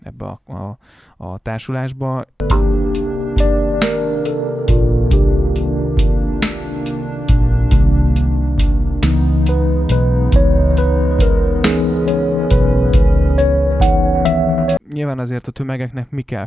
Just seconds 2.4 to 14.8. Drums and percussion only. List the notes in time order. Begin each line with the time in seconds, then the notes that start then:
2.50 kick, closed hi-hat
2.95 closed hi-hat
3.36 kick, closed hi-hat
3.82 snare, closed hi-hat
4.25 closed hi-hat
4.68 kick, closed hi-hat
5.11 kick, closed hi-hat
5.56 closed hi-hat
5.97 kick, closed hi-hat
6.42 snare, closed hi-hat
6.86 closed hi-hat
7.29 kick, closed hi-hat
7.71 kick, closed hi-hat
8.16 closed hi-hat
8.58 kick, closed hi-hat
9.03 snare, closed hi-hat
9.46 closed hi-hat
9.89 closed hi-hat
10.32 kick, closed hi-hat
10.77 closed hi-hat
11.19 kick, closed hi-hat
11.64 snare, closed hi-hat
12.08 closed hi-hat
12.50 kick, closed hi-hat
12.93 kick, closed hi-hat
13.39 closed hi-hat
13.80 kick, closed hi-hat
14.25 closed hi-hat
14.69 closed hi-hat